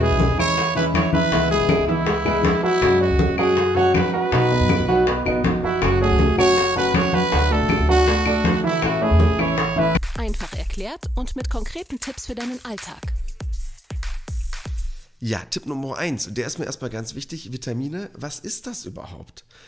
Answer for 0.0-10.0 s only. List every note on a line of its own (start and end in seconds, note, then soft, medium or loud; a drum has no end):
0.00 0.19 B2 medium
0.00 0.18 E3 medium
0.00 0.19 G#3 medium
0.00 0.32 G#3 medium
0.00 0.20 C#4 medium
0.00 0.20 E4 medium
0.00 0.32 G#4 medium
0.00 0.36 G#4 medium
0.00 0.32 B4 medium
0.00 high conga soft
0.10 0.28 B1 medium
0.19 0.38 E3 soft
0.19 0.38 G#3 soft
0.19 0.38 C#4 medium
0.19 0.37 E4 soft
0.19 high bongo soft
0.19 high conga medium
0.29 1.00 E2 medium
0.38 0.69 E3 medium
0.38 0.56 E3 medium
0.38 0.57 G#3 medium
0.38 0.57 C#4 soft
0.38 0.56 E4 medium
0.38 0.69 E4 medium
0.38 0.74 C#5 loud
0.38 0.70 E5 medium
0.38 high conga soft
0.38 claves medium
0.57 muted nylon-string guitar stroke medium
0.57 high bongo medium
0.57 high conga soft
0.75 1.07 E3 medium
0.75 0.93 E3 soft
0.75 0.94 G#3 medium
0.75 0.94 C#4 medium
0.75 0.94 E4 medium
0.75 1.07 E4 medium
0.75 0.85 B4 medium
0.75 1.07 E5 medium
0.75 high conga soft
0.94 1.31 E3 soft
0.94 1.32 G#3 soft
0.94 1.32 C#4 soft
0.94 1.32 E4 soft
0.94 1.12 C#5 medium
0.94 high bongo medium
0.94 low bongo medium
0.94 high conga medium
0.94 claves medium
1.13 1.29 E3 medium
1.13 1.29 E4 medium
1.13 1.48 B4 loud
1.13 1.29 E5 medium
1.13 high conga medium
1.31 1.59 C#2 medium
1.31 1.69 C#3 medium
1.31 1.47 E3 medium
1.31 1.68 E3 medium
1.31 1.69 G#3 medium
1.31 1.69 B3 medium
1.31 1.48 E4 medium
1.31 1.70 E4 medium
1.31 1.48 E5 medium
1.31 high bongo medium
1.31 high conga soft
1.50 1.82 G#3 medium
1.50 1.86 G#4 medium
1.50 1.82 G#4 medium
1.50 1.82 B4 medium
1.50 high bongo soft
1.50 high conga soft
1.60 1.78 G#1 medium
1.69 1.87 E3 soft
1.69 1.88 G#3 medium
1.69 1.87 B3 soft
1.69 1.87 E4 medium
1.69 high bongo medium
1.69 high conga loud
1.69 claves medium
1.78 2.50 C#2 medium
1.88 2.04 E3 medium
1.88 2.06 E3 medium
1.88 2.06 G#3 medium
1.88 2.06 B3 medium
1.88 2.59 E4 medium
1.88 2.06 E4 medium
1.88 2.04 E4 medium
1.88 2.04 E5 medium
1.88 high conga soft
2.06 2.22 G#3 medium
2.06 2.23 G#4 medium
2.06 2.23 B4 medium
2.06 muted nylon-string guitar stroke medium
2.06 high bongo medium
2.06 high conga soft
2.25 2.42 E3 medium
2.25 2.56 G#3 medium
2.25 2.43 G#3 medium
2.25 2.44 B3 medium
2.25 2.44 E4 medium
2.25 2.56 G#4 medium
2.25 2.57 B4 medium
2.25 high bongo soft
2.25 high conga soft
2.25 claves medium
2.43 2.81 E3 soft
2.43 2.81 G#3 soft
2.43 2.82 B3 soft
2.43 2.82 E4 medium
2.43 high bongo medium
2.43 low bongo medium
2.43 high conga medium
2.63 2.94 F#3 medium
2.63 2.99 E4 loud
2.63 2.94 F#4 medium
2.63 2.94 F#5 medium
2.63 high bongo soft
2.81 3.09 F#2 loud
2.81 3.18 F#3 medium
2.81 3.19 G#3 medium
2.81 3.20 C#4 medium
2.81 3.20 F#4 medium
2.81 high bongo medium
2.81 high conga soft
2.81 claves medium
3.00 3.32 C#4 medium
3.00 3.36 F#4 medium
3.00 3.32 C#5 medium
3.00 high conga soft
3.10 3.28 C#2 medium
3.19 3.38 F#3 soft
3.19 3.38 G#3 soft
3.19 3.38 C#4 soft
3.19 3.36 F#4 soft
3.19 high bongo medium
3.19 high conga medium
3.28 4.00 F#2 medium
3.37 3.69 F#3 medium
3.37 3.56 G#3 medium
3.37 3.57 C#4 medium
3.37 3.56 F#4 medium
3.37 3.70 F#4 medium
3.37 3.77 G#4 medium
3.37 3.70 F#5 medium
3.37 high conga soft
3.37 claves medium
3.57 muted nylon-string guitar stroke medium
3.57 high bongo medium
3.57 high conga soft
3.75 4.07 F#3 medium
3.75 3.94 G#3 soft
3.75 3.94 C#4 medium
3.75 3.94 F#4 medium
3.75 4.07 F#4 medium
3.75 3.95 C#5 medium
3.75 4.07 F#5 medium
3.75 high conga soft
3.94 4.31 F#3 soft
3.94 4.32 G#3 soft
3.94 4.32 C#4 soft
3.94 4.33 F#4 soft
3.94 4.12 B4 medium
3.94 high bongo medium
3.94 low bongo medium
3.94 high conga medium
3.94 claves medium
4.13 4.29 F#3 medium
4.13 4.29 F#4 medium
4.13 5.22 B4 loud
4.13 4.29 F#5 medium
4.32 4.59 B1 medium
4.32 4.69 B2 medium
4.32 4.48 F#3 medium
4.32 4.68 F#3 medium
4.32 4.69 B3 medium
4.32 4.69 D#4 medium
4.32 4.48 F#4 medium
4.32 4.70 F#4 medium
4.32 4.48 F#5 medium
4.32 high bongo medium
4.32 high conga soft
4.51 4.82 B3 medium
4.51 4.82 B4 medium
4.51 4.82 D#5 medium
4.51 high bongo soft
4.51 high conga soft
4.60 4.78 F#2 loud
4.69 4.88 F#3 soft
4.69 4.88 B3 soft
4.69 4.88 D#4 soft
4.69 4.87 F#4 soft
4.69 high bongo medium
4.69 high conga medium
4.69 claves medium
4.79 5.23 B1 medium
4.88 5.04 F#3 medium
4.88 5.06 F#3 medium
4.88 5.06 B3 medium
4.88 5.07 D#4 medium
4.88 5.06 F#4 medium
4.88 5.04 F#4 medium
4.88 5.04 F#5 medium
4.88 high conga soft
5.07 5.23 B3 medium
5.07 5.23 B4 medium
5.07 5.23 D#5 medium
5.07 muted nylon-string guitar stroke medium
5.07 high bongo medium
5.07 high conga soft
5.25 5.43 A1 medium
5.25 5.43 F#3 soft
5.25 5.57 B3 medium
5.25 5.44 B3 medium
5.25 5.44 D#4 medium
5.25 5.44 F#4 medium
5.25 5.57 B4 medium
5.25 5.57 D#5 medium
5.25 high bongo soft
5.25 high conga soft
5.25 claves medium
5.44 5.62 G#1 medium
5.44 5.81 F#3 soft
5.44 5.82 B3 soft
5.44 5.82 D#4 soft
5.44 5.82 F#4 medium
5.44 high bongo medium
5.44 low bongo medium
5.44 high conga medium
5.63 5.80 F#1 medium
5.63 5.94 F#3 medium
5.63 5.84 E4 medium
5.63 5.95 F#4 medium
5.63 5.95 F#5 medium
5.63 high bongo soft
5.81 6.09 F#1 medium
5.81 6.19 C#3 medium
5.81 6.18 F#3 medium
5.81 6.19 A3 medium
5.81 6.20 C#4 medium
5.81 6.01 F#4 medium
5.81 6.20 F#4 medium
5.81 high bongo medium
5.81 high conga soft
5.81 claves medium
6.00 6.32 A3 medium
6.00 6.32 F#4 medium
6.00 6.36 G#4 medium
6.00 6.32 C#5 medium
6.00 high conga soft
6.10 6.28 C#2 medium
6.19 6.38 A3 soft
6.19 6.38 C#4 soft
6.19 6.37 F#4 soft
6.19 high bongo medium
6.19 high conga medium
6.29 7.00 F#1 medium
6.38 6.69 F#3 medium
6.38 6.56 F#3 medium
6.38 6.56 A3 medium
6.38 6.56 C#4 medium
6.38 6.56 F#4 medium
6.38 6.69 F#4 medium
6.38 6.74 C#5 loud
6.38 6.69 F#5 medium
6.38 high conga soft
6.38 claves medium
6.57 muted nylon-string guitar stroke soft
6.57 high bongo medium
6.57 high conga soft
6.75 7.07 F#3 medium
6.75 6.93 F#3 medium
6.75 6.94 A3 medium
6.75 6.95 C#4 medium
6.75 6.94 F#4 medium
6.75 7.07 F#4 medium
6.75 6.97 B4 medium
6.75 7.07 F#5 medium
6.75 high conga soft
6.94 7.31 F#3 soft
6.94 7.32 A3 soft
6.94 7.32 C#4 soft
6.94 7.32 F#4 soft
6.94 7.16 C#5 medium
6.94 high bongo medium
6.94 low bongo medium
6.94 high conga medium
6.94 claves medium
7.13 7.29 F#3 medium
7.13 7.29 F#4 medium
7.13 7.54 B4 loud
7.13 7.29 F#5 medium
7.13 high conga medium
7.32 7.59 D2 medium
7.32 7.68 D3 medium
7.32 7.47 F#3 medium
7.32 7.69 A3 medium
7.32 7.70 D4 medium
7.32 7.47 F#4 medium
7.32 7.70 F#4 medium
7.32 7.48 F#5 medium
7.32 high bongo medium
7.32 high conga soft
7.51 7.82 A3 medium
7.51 7.82 A4 medium
7.51 7.89 A4 medium
7.51 7.82 D5 medium
7.51 high bongo soft
7.51 high conga soft
7.60 7.78 A1 loud
7.69 7.88 D3 soft
7.69 7.88 A3 medium
7.69 7.89 D4 medium
7.69 7.88 F#4 medium
7.69 high bongo medium
7.69 high conga medium
7.69 claves medium
7.79 8.50 D2 medium
7.88 8.04 F#3 medium
7.88 8.07 A3 medium
7.88 8.07 D4 medium
7.88 8.04 F#4 medium
7.88 8.07 F#4 medium
7.88 8.61 F#4 medium
7.88 8.04 F#5 medium
7.88 high conga soft
8.07 8.23 A3 medium
8.07 8.23 A4 medium
8.07 8.23 D5 medium
8.07 muted nylon-string guitar stroke medium
8.07 high bongo medium
8.07 high conga soft
8.25 8.57 A3 medium
8.25 8.45 A3 soft
8.25 8.45 D4 medium
8.25 8.44 F#4 medium
8.25 8.57 A4 medium
8.25 8.57 D5 medium
8.25 high bongo soft
8.25 high conga soft
8.25 claves medium
8.44 8.82 D3 soft
8.44 8.82 A3 medium
8.44 8.83 D4 medium
8.44 8.83 F#4 soft
8.44 high bongo medium
8.44 low bongo medium
8.44 high conga medium
8.64 8.95 E3 medium
8.64 8.95 E4 medium
8.64 8.82 E4 loud
8.64 8.95 E5 medium
8.64 high bongo soft
8.82 9.09 A1 medium
8.82 9.19 E3 medium
8.82 9.19 A3 medium
8.82 9.20 C#4 medium
8.82 9.20 E4 medium
8.82 9.04 F#4 medium
8.82 high bongo medium
8.82 high conga soft
8.82 claves medium
9.01 9.32 A3 medium
9.01 9.32 E4 medium
9.01 9.42 G#4 medium
9.01 9.32 C#5 medium
9.01 high conga soft
9.11 9.29 E2 medium
9.20 9.38 E3 soft
9.20 9.39 A3 soft
9.20 9.39 C#4 soft
9.20 9.38 E4 soft
9.20 high bongo medium
9.20 high conga medium
9.29 9.97 A1 medium
9.38 9.70 E3 medium
9.38 9.57 A3 medium
9.38 9.57 C#4 medium
9.38 9.70 E4 medium
9.38 9.57 E4 medium
9.38 9.80 C#5 medium
9.38 9.70 E5 medium
9.38 high conga soft
9.38 claves medium
9.57 muted nylon-string guitar stroke medium
9.57 high bongo medium
9.57 high conga soft
9.76 9.97 E3 medium
9.76 9.94 A3 medium
9.76 9.95 C#4 medium
9.76 9.95 E4 medium
9.76 9.97 E4 medium
9.76 9.97 B4 medium
9.76 9.97 E5 medium
9.76 high conga soft